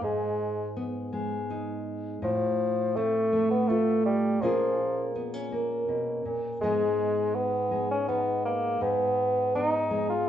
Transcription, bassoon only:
0.04 G#3
2.24 F3
2.96 A3
3.51 B3
3.68 A3
4.06 G3
4.41 F3
6.61 G#3
7.35 B3
7.91 C#4
8.09 B3
8.45 A#3
8.82 B3
9.55 D#4
10.10 F4

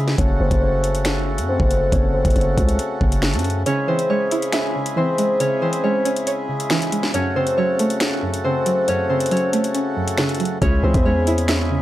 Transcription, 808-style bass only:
Already playing: C#3
0.18 F#1
0.40 F#1
0.51 F#1
1.38 F#2
1.60 F#1
1.92 F#1
2.25 F#1
2.36 F#1
2.58 C#2
3.01 F#1
3.34 F#2
10.62 C#2
10.83 C#2
10.94 E2

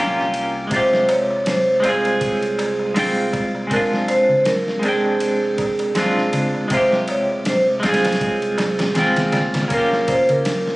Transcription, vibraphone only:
0.74 C5
1.11 C#5
1.48 C5
1.86 G#4
3.72 A#4
4.10 C5
4.46 A#4
4.84 G#4
6.73 C5
7.10 C#5
7.48 C5
7.87 G#4
9.72 A#4
10.08 C5
10.30 A#4

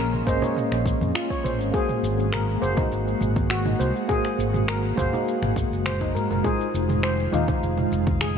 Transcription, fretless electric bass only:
Already playing: A#1
0.27 G#1
0.72 A#1
1.01 F2
1.45 A#1
1.60 G#1
2.03 G#1
2.62 F#1
2.91 G#1
3.21 G#1
3.80 C2
4.39 G#1
4.98 F#1
5.42 G#1
5.72 F#1
6.15 G#2
6.31 F#1
6.74 F1
7.33 D#2
7.62 F1
7.92 F1

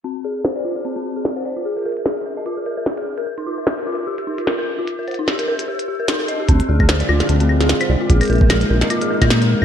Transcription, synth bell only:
0.04 C4
0.24 G#4
0.45 C5
0.56 D5
0.65 F4
0.76 G#4
0.85 C4
0.96 C4
1.16 G#4
1.36 C5
1.45 D5
1.57 F4
1.65 G#4
1.77 A#4
1.86 A#4
2.06 G#4
2.26 A#4
2.37 D#5
2.46 F4
2.57 G#4
2.66 A#4
2.77 A#4
2.97 G#4
3.18 A#4
3.26 A#4
3.38 D#4
3.47 F4
3.58 A#4
3.67 A#4
3.87 F4
4.07 G4
4.18 A#4
4.27 D#4
4.38 F4
4.47 A#4
4.58 A#4
4.79 F4
4.99 A#4
5.08 C5
5.19 D#4
5.28 G4
5.39 A#4
5.48 A#4
5.68 G4
5.88 G4
5.99 A#4
6.08 D#4
6.20 A#4
6.28 D#5
6.40 G4
6.49 C4
6.69 G#4
6.89 C5
7.00 D5
7.09 F4
7.20 G#4
7.29 C4
7.40 C4
7.61 G#4
7.81 C5
7.90 D5
8.01 F4
8.10 G#4
8.21 A#4
8.30 A#4
8.50 G#4
8.70 A#4
8.81 D#5
8.90 F4
9.01 G#4
9.10 A#4
9.22 A#4
9.42 G#4

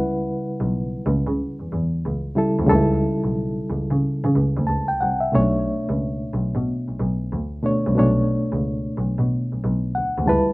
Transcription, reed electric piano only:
Already playing: C#3 G3 E4 B4 F#5
2.35 C#3 G3 E4 A4
2.66 C#3 G3 D#4 A4
2.75 E4
4.67 A5
4.88 G5
5.01 F#5
5.21 E5
5.32 B2 A3 C#4 C#5
5.40 D4
7.63 B2 A3 D4 C#5
7.95 B2 A3 D4 C#5
9.95 F#5
10.26 C#3 G3 E4 B4 A5

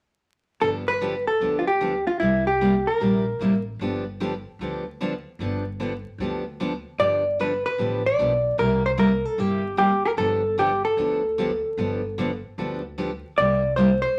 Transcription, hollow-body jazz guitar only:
0.61 A4
0.88 B4
1.27 A4
1.59 F4
1.67 G4
2.07 F4
2.20 E4
2.47 G4
2.87 A#4
7.00 D5
7.41 B4
7.66 B4
8.06 D5
8.59 A#4
8.86 C5
8.99 A#4
9.25 A4
9.40 G4
9.78 G4
10.05 A#4
10.18 A4
10.59 G4
10.85 A4
13.38 D5
13.76 C5
14.02 C5

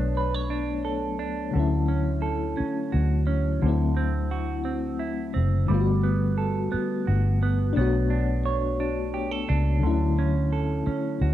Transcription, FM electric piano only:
Already playing: F#3 A3 B3 D4 C#5
1.51 D3 F#3 A3
1.57 C#4 E4
3.60 D3 F#3
3.64 A3 C4
3.68 E4
5.66 D3 G3
5.70 A3 B3 F4
5.80 F#4
7.73 A3 B3 D4
7.78 F#4 C#5
9.79 D3 F#3
9.83 A3 C#4 E4

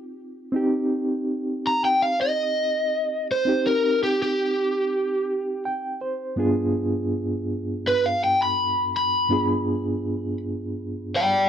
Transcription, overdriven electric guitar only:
1.67 A#5
1.85 G5
2.02 F5
2.21 D#5
3.31 C5
3.67 A#4
4.03 G4
4.22 G4
7.87 B4
8.06 F5
8.24 G5
8.42 B5
8.97 B5
11.16 D5 G5

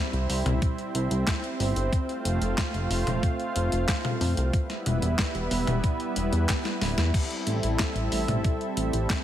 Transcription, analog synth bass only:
0.13 C2
0.29 C2
0.46 C2
0.95 C2
1.11 C2
1.60 G1
1.76 G1
2.25 F1
2.41 F1
2.74 F1
2.90 F1
3.07 F1
3.56 F1
3.72 F1
4.21 F2
4.37 C2
4.86 E1
5.02 E1
5.35 E1
5.51 E1
5.68 E1
6.16 E1
6.33 E2
6.81 D1
6.98 E2
7.47 A1
7.63 A1
7.95 A1
8.12 A1
8.28 A1
8.77 A1
8.93 A1

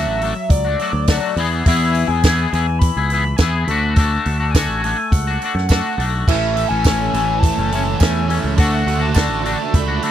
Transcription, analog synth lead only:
Already playing: E5
0.50 D5
1.67 E5
2.08 G#5
2.49 G#5
2.79 B5
3.37 G#5
3.64 B5
3.94 A5
4.51 G#5
5.12 F#5
6.28 E5
6.68 G#5
7.09 G#5
7.39 A5
8.00 G#5
8.60 F#5
9.01 A5
9.47 A5
9.75 B5

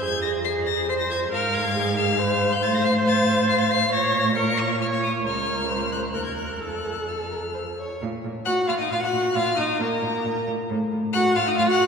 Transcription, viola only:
0.02 G#4
0.45 G#4
0.89 C5
1.32 A#4
1.76 G#4
2.19 C5
2.63 C5
3.92 C#5
4.37 A#4
4.81 C#5
5.25 C#5
5.69 C5
6.14 A#4
6.60 A4
8.46 F#4
8.68 F4
8.80 D#4
8.91 F4
9.03 F#4
9.35 F4
9.58 D#4
9.81 A#3
11.14 F#4
11.36 F4
11.47 D#4
11.58 F4
11.68 F#4

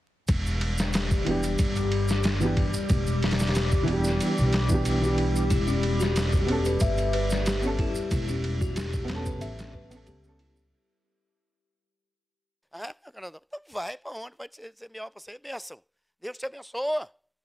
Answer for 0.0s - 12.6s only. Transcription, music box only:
5.50 E4
5.67 C#4
6.00 F#4
6.16 G4
6.33 A4
6.66 B4
6.81 E5
7.14 B4
7.47 G4
7.79 E4
8.11 E4
8.29 C#4
8.61 F#4
8.76 G4
8.94 A4
9.26 B4
9.41 E5
9.74 B4
10.07 G4
10.40 E4

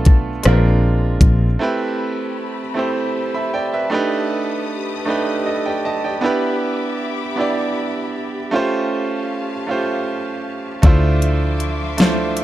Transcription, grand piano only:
Already playing: A3 B3 D4 F4 A4
0.43 G#3 C4 D4 F4
0.48 A#4
1.59 A3 C4 E4 G4
1.63 B4
2.74 A3 C4 E4 G4
2.79 C5
3.34 E5 B5
3.54 D5 G5
3.74 B4 E5
3.90 A3 D4 D#4 G4
3.94 B4
5.05 A3 D4 D#4 G4
5.10 B4
5.46 A4 D#5
5.66 D5 G5
5.85 D#5 A5
6.04 D5 G5
6.21 B3 D4 E4 G4
6.26 B4
7.36 B3 D4 E4 G4
7.41 D5
8.51 A3 C#4 F4 G4
8.56 C5
9.67 A3 C#4 F4 G4
9.71 C5
10.82 A3 D4 E4 F4
10.86 C5
11.97 A3 D4 E4 F4
12.02 C5

